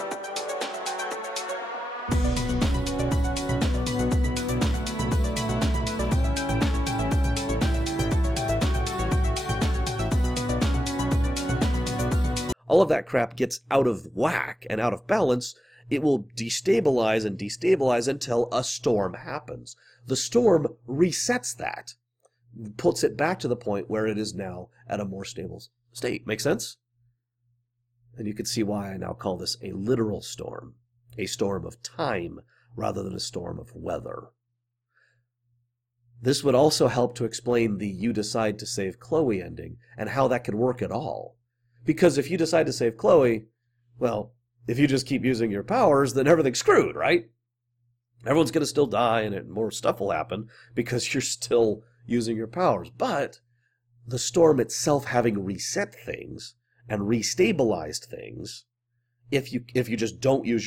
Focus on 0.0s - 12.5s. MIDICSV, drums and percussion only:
0, 0, Header, 1, 2, 480
1, 0, Start_track
1, 0, Key_signature, 2, "minor"
1, 0, Tempo, 500000
1, 111, Time_signature, 4, 2, 24, 8
1, 12024, End_track
2, 0, Start_track
2, 0, Title_t, "Drums"
2, 109, Note_on_c, 9, 82, 74
2, 110, Note_on_c, 9, 36, 115
2, 205, Note_off_c, 9, 82, 0
2, 206, Note_off_c, 9, 36, 0
2, 230, Note_on_c, 9, 82, 43
2, 326, Note_off_c, 9, 82, 0
2, 348, Note_on_c, 9, 45, 98
2, 348, Note_on_c, 9, 46, 105
2, 348, Note_on_c, 9, 82, 71
2, 444, Note_off_c, 9, 45, 0
2, 444, Note_off_c, 9, 46, 0
2, 444, Note_off_c, 9, 82, 0
2, 469, Note_on_c, 9, 82, 50
2, 565, Note_off_c, 9, 82, 0
2, 589, Note_on_c, 9, 38, 127
2, 589, Note_on_c, 9, 82, 70
2, 590, Note_on_c, 9, 36, 113
2, 685, Note_off_c, 9, 38, 0
2, 685, Note_off_c, 9, 82, 0
2, 686, Note_off_c, 9, 36, 0
2, 710, Note_on_c, 9, 45, 100
2, 710, Note_on_c, 9, 82, 50
2, 806, Note_off_c, 9, 45, 0
2, 806, Note_off_c, 9, 82, 0
2, 829, Note_on_c, 9, 46, 94
2, 829, Note_on_c, 9, 82, 75
2, 925, Note_off_c, 9, 46, 0
2, 925, Note_off_c, 9, 82, 0
2, 950, Note_on_c, 9, 82, 48
2, 1046, Note_off_c, 9, 82, 0
2, 1069, Note_on_c, 9, 45, 100
2, 1069, Note_on_c, 9, 82, 73
2, 1070, Note_on_c, 9, 36, 115
2, 1165, Note_off_c, 9, 45, 0
2, 1165, Note_off_c, 9, 82, 0
2, 1166, Note_off_c, 9, 36, 0
2, 1190, Note_on_c, 9, 82, 49
2, 1286, Note_off_c, 9, 82, 0
2, 1309, Note_on_c, 9, 46, 107
2, 1309, Note_on_c, 9, 82, 72
2, 1405, Note_off_c, 9, 46, 0
2, 1405, Note_off_c, 9, 82, 0
2, 1430, Note_on_c, 9, 45, 97
2, 1430, Note_on_c, 9, 82, 48
2, 1526, Note_off_c, 9, 45, 0
2, 1526, Note_off_c, 9, 82, 0
2, 1550, Note_on_c, 9, 48, 56
2, 1646, Note_off_c, 9, 48, 0
2, 1670, Note_on_c, 9, 48, 64
2, 1766, Note_off_c, 9, 48, 0
2, 1912, Note_on_c, 9, 45, 90
2, 2008, Note_off_c, 9, 45, 0
2, 2031, Note_on_c, 9, 36, 123
2, 2031, Note_on_c, 9, 49, 108
2, 2031, Note_on_c, 9, 82, 75
2, 2032, Note_on_c, 9, 54, 92
2, 2127, Note_off_c, 9, 36, 0
2, 2127, Note_off_c, 9, 49, 0
2, 2127, Note_off_c, 9, 82, 0
2, 2128, Note_off_c, 9, 54, 0
2, 2152, Note_on_c, 9, 82, 48
2, 2248, Note_off_c, 9, 82, 0
2, 2270, Note_on_c, 9, 54, 65
2, 2271, Note_on_c, 9, 45, 93
2, 2271, Note_on_c, 9, 46, 103
2, 2271, Note_on_c, 9, 82, 73
2, 2366, Note_off_c, 9, 54, 0
2, 2367, Note_off_c, 9, 45, 0
2, 2367, Note_off_c, 9, 46, 0
2, 2367, Note_off_c, 9, 82, 0
2, 2393, Note_on_c, 9, 82, 48
2, 2489, Note_off_c, 9, 82, 0
2, 2511, Note_on_c, 9, 38, 127
2, 2511, Note_on_c, 9, 82, 70
2, 2512, Note_on_c, 9, 36, 120
2, 2515, Note_off_c, 9, 38, 0
2, 2515, Note_on_c, 9, 38, 111
2, 2515, Note_on_c, 9, 54, 95
2, 2607, Note_off_c, 9, 82, 0
2, 2608, Note_off_c, 9, 36, 0
2, 2611, Note_off_c, 9, 38, 0
2, 2611, Note_off_c, 9, 54, 0
2, 2632, Note_on_c, 9, 45, 89
2, 2632, Note_on_c, 9, 82, 45
2, 2728, Note_off_c, 9, 45, 0
2, 2728, Note_off_c, 9, 82, 0
2, 2748, Note_on_c, 9, 54, 64
2, 2751, Note_on_c, 9, 46, 92
2, 2751, Note_on_c, 9, 82, 73
2, 2844, Note_off_c, 9, 54, 0
2, 2847, Note_off_c, 9, 46, 0
2, 2847, Note_off_c, 9, 82, 0
2, 2872, Note_on_c, 9, 82, 48
2, 2968, Note_off_c, 9, 82, 0
2, 2991, Note_on_c, 9, 45, 99
2, 2991, Note_on_c, 9, 54, 95
2, 2991, Note_on_c, 9, 82, 72
2, 2992, Note_on_c, 9, 36, 119
2, 3087, Note_off_c, 9, 45, 0
2, 3087, Note_off_c, 9, 54, 0
2, 3087, Note_off_c, 9, 82, 0
2, 3088, Note_off_c, 9, 36, 0
2, 3111, Note_on_c, 9, 82, 48
2, 3207, Note_off_c, 9, 82, 0
2, 3230, Note_on_c, 9, 54, 69
2, 3231, Note_on_c, 9, 46, 108
2, 3231, Note_on_c, 9, 82, 69
2, 3326, Note_off_c, 9, 54, 0
2, 3327, Note_off_c, 9, 46, 0
2, 3327, Note_off_c, 9, 82, 0
2, 3352, Note_on_c, 9, 45, 88
2, 3352, Note_on_c, 9, 82, 47
2, 3448, Note_off_c, 9, 45, 0
2, 3448, Note_off_c, 9, 82, 0
2, 3471, Note_on_c, 9, 36, 117
2, 3471, Note_on_c, 9, 38, 123
2, 3471, Note_on_c, 9, 82, 68
2, 3472, Note_on_c, 9, 54, 95
2, 3473, Note_off_c, 9, 38, 0
2, 3473, Note_on_c, 9, 38, 114
2, 3567, Note_off_c, 9, 36, 0
2, 3567, Note_off_c, 9, 82, 0
2, 3568, Note_off_c, 9, 54, 0
2, 3569, Note_off_c, 9, 38, 0
2, 3591, Note_on_c, 9, 38, 39
2, 3591, Note_on_c, 9, 82, 44
2, 3687, Note_off_c, 9, 38, 0
2, 3687, Note_off_c, 9, 82, 0
2, 3710, Note_on_c, 9, 54, 63
2, 3711, Note_on_c, 9, 45, 91
2, 3711, Note_on_c, 9, 46, 95
2, 3711, Note_on_c, 9, 82, 70
2, 3806, Note_off_c, 9, 54, 0
2, 3807, Note_off_c, 9, 45, 0
2, 3807, Note_off_c, 9, 46, 0
2, 3807, Note_off_c, 9, 82, 0
2, 3831, Note_on_c, 9, 42, 44
2, 3831, Note_on_c, 9, 82, 50
2, 3927, Note_off_c, 9, 42, 0
2, 3927, Note_off_c, 9, 82, 0
2, 3950, Note_on_c, 9, 82, 74
2, 3951, Note_on_c, 9, 36, 124
2, 3952, Note_on_c, 9, 54, 77
2, 4046, Note_off_c, 9, 82, 0
2, 4047, Note_off_c, 9, 36, 0
2, 4048, Note_off_c, 9, 54, 0
2, 4071, Note_on_c, 9, 45, 85
2, 4071, Note_on_c, 9, 82, 43
2, 4167, Note_off_c, 9, 45, 0
2, 4167, Note_off_c, 9, 82, 0
2, 4191, Note_on_c, 9, 46, 112
2, 4191, Note_on_c, 9, 82, 69
2, 4195, Note_on_c, 9, 54, 72
2, 4287, Note_off_c, 9, 46, 0
2, 4287, Note_off_c, 9, 82, 0
2, 4291, Note_off_c, 9, 54, 0
2, 4306, Note_on_c, 9, 42, 49
2, 4312, Note_on_c, 9, 82, 48
2, 4402, Note_off_c, 9, 42, 0
2, 4408, Note_off_c, 9, 82, 0
2, 4428, Note_on_c, 9, 38, 113
2, 4430, Note_on_c, 9, 54, 96
2, 4431, Note_off_c, 9, 38, 0
2, 4431, Note_on_c, 9, 36, 118
2, 4431, Note_on_c, 9, 38, 123
2, 4431, Note_on_c, 9, 45, 89
2, 4431, Note_on_c, 9, 82, 69
2, 4526, Note_off_c, 9, 54, 0
2, 4527, Note_off_c, 9, 36, 0
2, 4527, Note_off_c, 9, 38, 0
2, 4527, Note_off_c, 9, 45, 0
2, 4527, Note_off_c, 9, 82, 0
2, 4552, Note_on_c, 9, 82, 47
2, 4558, Note_on_c, 9, 42, 44
2, 4648, Note_off_c, 9, 82, 0
2, 4654, Note_off_c, 9, 42, 0
2, 4671, Note_on_c, 9, 46, 98
2, 4671, Note_on_c, 9, 82, 68
2, 4675, Note_on_c, 9, 54, 76
2, 4767, Note_off_c, 9, 46, 0
2, 4767, Note_off_c, 9, 82, 0
2, 4771, Note_off_c, 9, 54, 0
2, 4793, Note_on_c, 9, 45, 91
2, 4793, Note_on_c, 9, 82, 45
2, 4889, Note_off_c, 9, 45, 0
2, 4889, Note_off_c, 9, 82, 0
2, 4911, Note_on_c, 9, 36, 118
2, 4912, Note_on_c, 9, 82, 72
2, 4913, Note_on_c, 9, 54, 86
2, 5007, Note_off_c, 9, 36, 0
2, 5008, Note_off_c, 9, 82, 0
2, 5009, Note_off_c, 9, 54, 0
2, 5032, Note_on_c, 9, 82, 47
2, 5128, Note_off_c, 9, 82, 0
2, 5149, Note_on_c, 9, 54, 66
2, 5152, Note_on_c, 9, 45, 91
2, 5152, Note_on_c, 9, 46, 107
2, 5152, Note_on_c, 9, 82, 73
2, 5245, Note_off_c, 9, 54, 0
2, 5248, Note_off_c, 9, 45, 0
2, 5248, Note_off_c, 9, 46, 0
2, 5248, Note_off_c, 9, 82, 0
2, 5273, Note_on_c, 9, 82, 45
2, 5369, Note_off_c, 9, 82, 0
2, 5387, Note_on_c, 9, 38, 119
2, 5391, Note_on_c, 9, 36, 119
2, 5393, Note_off_c, 9, 38, 0
2, 5393, Note_on_c, 9, 38, 123
2, 5393, Note_on_c, 9, 54, 83
2, 5393, Note_on_c, 9, 82, 65
2, 5487, Note_off_c, 9, 36, 0
2, 5489, Note_off_c, 9, 38, 0
2, 5489, Note_off_c, 9, 54, 0
2, 5489, Note_off_c, 9, 82, 0
2, 5513, Note_on_c, 9, 45, 90
2, 5513, Note_on_c, 9, 82, 45
2, 5609, Note_off_c, 9, 45, 0
2, 5609, Note_off_c, 9, 82, 0
2, 5633, Note_on_c, 9, 46, 96
2, 5633, Note_on_c, 9, 54, 67
2, 5633, Note_on_c, 9, 82, 69
2, 5729, Note_off_c, 9, 46, 0
2, 5729, Note_off_c, 9, 54, 0
2, 5729, Note_off_c, 9, 82, 0
2, 5748, Note_on_c, 9, 38, 45
2, 5753, Note_on_c, 9, 82, 46
2, 5844, Note_off_c, 9, 38, 0
2, 5849, Note_off_c, 9, 82, 0
2, 5868, Note_on_c, 9, 54, 81
2, 5871, Note_on_c, 9, 36, 127
2, 5873, Note_on_c, 9, 45, 95
2, 5873, Note_on_c, 9, 82, 72
2, 5964, Note_off_c, 9, 54, 0
2, 5967, Note_off_c, 9, 36, 0
2, 5969, Note_off_c, 9, 45, 0
2, 5969, Note_off_c, 9, 82, 0
2, 5994, Note_on_c, 9, 82, 41
2, 6090, Note_off_c, 9, 82, 0
2, 6106, Note_on_c, 9, 54, 66
2, 6112, Note_on_c, 9, 46, 112
2, 6112, Note_on_c, 9, 82, 67
2, 6202, Note_off_c, 9, 54, 0
2, 6208, Note_off_c, 9, 46, 0
2, 6208, Note_off_c, 9, 82, 0
2, 6233, Note_on_c, 9, 45, 90
2, 6233, Note_on_c, 9, 82, 45
2, 6329, Note_off_c, 9, 45, 0
2, 6329, Note_off_c, 9, 82, 0
2, 6343, Note_on_c, 9, 38, 127
2, 6351, Note_on_c, 9, 36, 123
2, 6352, Note_off_c, 9, 38, 0
2, 6352, Note_on_c, 9, 38, 124
2, 6352, Note_on_c, 9, 82, 66
2, 6354, Note_on_c, 9, 54, 83
2, 6447, Note_off_c, 9, 36, 0
2, 6448, Note_off_c, 9, 38, 0
2, 6448, Note_off_c, 9, 82, 0
2, 6450, Note_off_c, 9, 54, 0
2, 6472, Note_on_c, 9, 82, 47
2, 6568, Note_off_c, 9, 82, 0
2, 6592, Note_on_c, 9, 45, 95
2, 6592, Note_on_c, 9, 46, 97
2, 6592, Note_on_c, 9, 54, 68
2, 6592, Note_on_c, 9, 82, 67
2, 6688, Note_off_c, 9, 45, 0
2, 6688, Note_off_c, 9, 46, 0
2, 6688, Note_off_c, 9, 54, 0
2, 6688, Note_off_c, 9, 82, 0
2, 6712, Note_on_c, 9, 82, 44
2, 6808, Note_off_c, 9, 82, 0
2, 6825, Note_on_c, 9, 54, 90
2, 6831, Note_on_c, 9, 36, 121
2, 6832, Note_on_c, 9, 82, 70
2, 6921, Note_off_c, 9, 54, 0
2, 6927, Note_off_c, 9, 36, 0
2, 6928, Note_off_c, 9, 82, 0
2, 6952, Note_on_c, 9, 45, 90
2, 6952, Note_on_c, 9, 82, 43
2, 7048, Note_off_c, 9, 45, 0
2, 7048, Note_off_c, 9, 82, 0
2, 7071, Note_on_c, 9, 46, 114
2, 7071, Note_on_c, 9, 82, 67
2, 7072, Note_on_c, 9, 54, 75
2, 7167, Note_off_c, 9, 46, 0
2, 7167, Note_off_c, 9, 82, 0
2, 7168, Note_off_c, 9, 54, 0
2, 7192, Note_on_c, 9, 82, 44
2, 7288, Note_off_c, 9, 82, 0
2, 7307, Note_on_c, 9, 38, 118
2, 7311, Note_off_c, 9, 38, 0
2, 7311, Note_on_c, 9, 36, 122
2, 7311, Note_on_c, 9, 38, 114
2, 7311, Note_on_c, 9, 45, 87
2, 7311, Note_on_c, 9, 54, 89
2, 7311, Note_on_c, 9, 82, 64
2, 7407, Note_off_c, 9, 36, 0
2, 7407, Note_off_c, 9, 38, 0
2, 7407, Note_off_c, 9, 45, 0
2, 7407, Note_off_c, 9, 54, 0
2, 7407, Note_off_c, 9, 82, 0
2, 7423, Note_on_c, 9, 38, 49
2, 7431, Note_on_c, 9, 82, 42
2, 7519, Note_off_c, 9, 38, 0
2, 7527, Note_off_c, 9, 82, 0
2, 7545, Note_on_c, 9, 54, 66
2, 7550, Note_on_c, 9, 46, 95
2, 7550, Note_on_c, 9, 82, 68
2, 7641, Note_off_c, 9, 54, 0
2, 7646, Note_off_c, 9, 46, 0
2, 7646, Note_off_c, 9, 82, 0
2, 7671, Note_on_c, 9, 45, 93
2, 7671, Note_on_c, 9, 82, 46
2, 7678, Note_on_c, 9, 42, 49
2, 7767, Note_off_c, 9, 45, 0
2, 7767, Note_off_c, 9, 82, 0
2, 7774, Note_off_c, 9, 42, 0
2, 7785, Note_on_c, 9, 54, 87
2, 7790, Note_on_c, 9, 82, 66
2, 7791, Note_on_c, 9, 36, 121
2, 7881, Note_off_c, 9, 54, 0
2, 7886, Note_off_c, 9, 82, 0
2, 7887, Note_off_c, 9, 36, 0
2, 7911, Note_on_c, 9, 82, 42
2, 8007, Note_off_c, 9, 82, 0
2, 8030, Note_on_c, 9, 54, 66
2, 8031, Note_on_c, 9, 45, 87
2, 8031, Note_on_c, 9, 46, 113
2, 8031, Note_on_c, 9, 82, 63
2, 8126, Note_off_c, 9, 54, 0
2, 8127, Note_off_c, 9, 45, 0
2, 8127, Note_off_c, 9, 46, 0
2, 8127, Note_off_c, 9, 82, 0
2, 8142, Note_on_c, 9, 42, 43
2, 8151, Note_on_c, 9, 82, 44
2, 8238, Note_off_c, 9, 42, 0
2, 8247, Note_off_c, 9, 82, 0
2, 8268, Note_on_c, 9, 54, 99
2, 8270, Note_on_c, 9, 38, 119
2, 8270, Note_on_c, 9, 82, 66
2, 8271, Note_on_c, 9, 36, 120
2, 8273, Note_off_c, 9, 38, 0
2, 8273, Note_on_c, 9, 38, 114
2, 8364, Note_off_c, 9, 54, 0
2, 8366, Note_off_c, 9, 82, 0
2, 8367, Note_off_c, 9, 36, 0
2, 8369, Note_off_c, 9, 38, 0
2, 8391, Note_on_c, 9, 45, 85
2, 8391, Note_on_c, 9, 82, 42
2, 8397, Note_on_c, 9, 42, 40
2, 8487, Note_off_c, 9, 45, 0
2, 8487, Note_off_c, 9, 82, 0
2, 8493, Note_off_c, 9, 42, 0
2, 8511, Note_on_c, 9, 46, 96
2, 8511, Note_on_c, 9, 82, 67
2, 8515, Note_on_c, 9, 54, 76
2, 8607, Note_off_c, 9, 46, 0
2, 8607, Note_off_c, 9, 82, 0
2, 8611, Note_off_c, 9, 54, 0
2, 8632, Note_on_c, 9, 82, 43
2, 8728, Note_off_c, 9, 82, 0
2, 8751, Note_on_c, 9, 45, 94
2, 8751, Note_on_c, 9, 82, 67
2, 8752, Note_on_c, 9, 36, 123
2, 8758, Note_on_c, 9, 54, 90
2, 8847, Note_off_c, 9, 45, 0
2, 8847, Note_off_c, 9, 82, 0
2, 8848, Note_off_c, 9, 36, 0
2, 8854, Note_off_c, 9, 54, 0
2, 8871, Note_on_c, 9, 82, 43
2, 8967, Note_off_c, 9, 82, 0
2, 8991, Note_on_c, 9, 46, 115
2, 8991, Note_on_c, 9, 82, 67
2, 8998, Note_on_c, 9, 54, 72
2, 9087, Note_off_c, 9, 46, 0
2, 9087, Note_off_c, 9, 82, 0
2, 9094, Note_off_c, 9, 54, 0
2, 9112, Note_on_c, 9, 45, 87
2, 9112, Note_on_c, 9, 82, 43
2, 9208, Note_off_c, 9, 45, 0
2, 9208, Note_off_c, 9, 82, 0
2, 9231, Note_on_c, 9, 38, 111
2, 9231, Note_on_c, 9, 82, 65
2, 9232, Note_on_c, 9, 36, 116
2, 9234, Note_off_c, 9, 38, 0
2, 9234, Note_on_c, 9, 38, 105
2, 9234, Note_on_c, 9, 54, 86
2, 9327, Note_off_c, 9, 82, 0
2, 9328, Note_off_c, 9, 36, 0
2, 9330, Note_off_c, 9, 38, 0
2, 9330, Note_off_c, 9, 54, 0
2, 9351, Note_on_c, 9, 82, 43
2, 9447, Note_off_c, 9, 82, 0
2, 9469, Note_on_c, 9, 54, 68
2, 9471, Note_on_c, 9, 45, 89
2, 9471, Note_on_c, 9, 46, 98
2, 9471, Note_on_c, 9, 82, 66
2, 9565, Note_off_c, 9, 54, 0
2, 9567, Note_off_c, 9, 45, 0
2, 9567, Note_off_c, 9, 46, 0
2, 9567, Note_off_c, 9, 82, 0
2, 9588, Note_on_c, 9, 38, 42
2, 9592, Note_on_c, 9, 82, 44
2, 9684, Note_off_c, 9, 38, 0
2, 9688, Note_off_c, 9, 82, 0
2, 9709, Note_on_c, 9, 54, 87
2, 9712, Note_on_c, 9, 36, 123
2, 9712, Note_on_c, 9, 82, 69
2, 9805, Note_off_c, 9, 54, 0
2, 9808, Note_off_c, 9, 36, 0
2, 9808, Note_off_c, 9, 82, 0
2, 9832, Note_on_c, 9, 82, 42
2, 9928, Note_off_c, 9, 82, 0
2, 9950, Note_on_c, 9, 54, 69
2, 9951, Note_on_c, 9, 45, 89
2, 9951, Note_on_c, 9, 46, 106
2, 9951, Note_on_c, 9, 82, 66
2, 10046, Note_off_c, 9, 54, 0
2, 10047, Note_off_c, 9, 45, 0
2, 10047, Note_off_c, 9, 46, 0
2, 10047, Note_off_c, 9, 82, 0
2, 10072, Note_on_c, 9, 82, 44
2, 10168, Note_off_c, 9, 82, 0
2, 10190, Note_on_c, 9, 38, 110
2, 10190, Note_on_c, 9, 54, 83
2, 10191, Note_off_c, 9, 38, 0
2, 10191, Note_on_c, 9, 36, 119
2, 10191, Note_on_c, 9, 38, 118
2, 10191, Note_on_c, 9, 82, 64
2, 10286, Note_off_c, 9, 54, 0
2, 10287, Note_off_c, 9, 36, 0
2, 10287, Note_off_c, 9, 38, 0
2, 10287, Note_off_c, 9, 82, 0
2, 10312, Note_on_c, 9, 45, 93
2, 10312, Note_on_c, 9, 82, 44
2, 10408, Note_off_c, 9, 45, 0
2, 10408, Note_off_c, 9, 82, 0
2, 10424, Note_on_c, 9, 54, 63
2, 10431, Note_on_c, 9, 46, 95
2, 10431, Note_on_c, 9, 82, 65
2, 10520, Note_off_c, 9, 54, 0
2, 10527, Note_off_c, 9, 46, 0
2, 10527, Note_off_c, 9, 82, 0
2, 10552, Note_on_c, 9, 82, 45
2, 10648, Note_off_c, 9, 82, 0
2, 10668, Note_on_c, 9, 54, 91
2, 10671, Note_on_c, 9, 36, 118
2, 10671, Note_on_c, 9, 45, 97
2, 10671, Note_on_c, 9, 82, 66
2, 10764, Note_off_c, 9, 54, 0
2, 10767, Note_off_c, 9, 36, 0
2, 10767, Note_off_c, 9, 45, 0
2, 10767, Note_off_c, 9, 82, 0
2, 10792, Note_on_c, 9, 82, 44
2, 10888, Note_off_c, 9, 82, 0
2, 10907, Note_on_c, 9, 54, 72
2, 10911, Note_on_c, 9, 46, 108
2, 10911, Note_on_c, 9, 82, 66
2, 11003, Note_off_c, 9, 54, 0
2, 11007, Note_off_c, 9, 46, 0
2, 11007, Note_off_c, 9, 82, 0
2, 11032, Note_on_c, 9, 45, 93
2, 11032, Note_on_c, 9, 82, 42
2, 11128, Note_off_c, 9, 45, 0
2, 11128, Note_off_c, 9, 82, 0
2, 11150, Note_on_c, 9, 38, 104
2, 11151, Note_on_c, 9, 36, 118
2, 11152, Note_off_c, 9, 38, 0
2, 11152, Note_on_c, 9, 38, 108
2, 11152, Note_on_c, 9, 82, 62
2, 11153, Note_on_c, 9, 54, 78
2, 11247, Note_off_c, 9, 36, 0
2, 11248, Note_off_c, 9, 38, 0
2, 11248, Note_off_c, 9, 82, 0
2, 11249, Note_off_c, 9, 54, 0
2, 11267, Note_on_c, 9, 38, 42
2, 11273, Note_on_c, 9, 82, 43
2, 11363, Note_off_c, 9, 38, 0
2, 11369, Note_off_c, 9, 82, 0
2, 11392, Note_on_c, 9, 45, 90
2, 11392, Note_on_c, 9, 46, 90
2, 11392, Note_on_c, 9, 82, 66
2, 11393, Note_on_c, 9, 54, 60
2, 11488, Note_off_c, 9, 45, 0
2, 11488, Note_off_c, 9, 46, 0
2, 11488, Note_off_c, 9, 82, 0
2, 11489, Note_off_c, 9, 54, 0
2, 11512, Note_on_c, 9, 82, 47
2, 11516, Note_on_c, 9, 42, 46
2, 11608, Note_off_c, 9, 82, 0
2, 11612, Note_off_c, 9, 42, 0
2, 11631, Note_on_c, 9, 36, 114
2, 11632, Note_on_c, 9, 82, 71
2, 11634, Note_on_c, 9, 54, 86
2, 11727, Note_off_c, 9, 36, 0
2, 11728, Note_off_c, 9, 82, 0
2, 11730, Note_off_c, 9, 54, 0
2, 11753, Note_on_c, 9, 45, 92
2, 11753, Note_on_c, 9, 82, 43
2, 11849, Note_off_c, 9, 45, 0
2, 11849, Note_off_c, 9, 82, 0
2, 11871, Note_on_c, 9, 46, 104
2, 11871, Note_on_c, 9, 82, 70
2, 11872, Note_on_c, 9, 54, 70
2, 11967, Note_off_c, 9, 46, 0
2, 11967, Note_off_c, 9, 82, 0
2, 11968, Note_off_c, 9, 54, 0
2, 11992, Note_on_c, 9, 82, 47
2, 12024, Note_off_c, 9, 82, 0
2, 12024, End_track
0, 0, End_of_file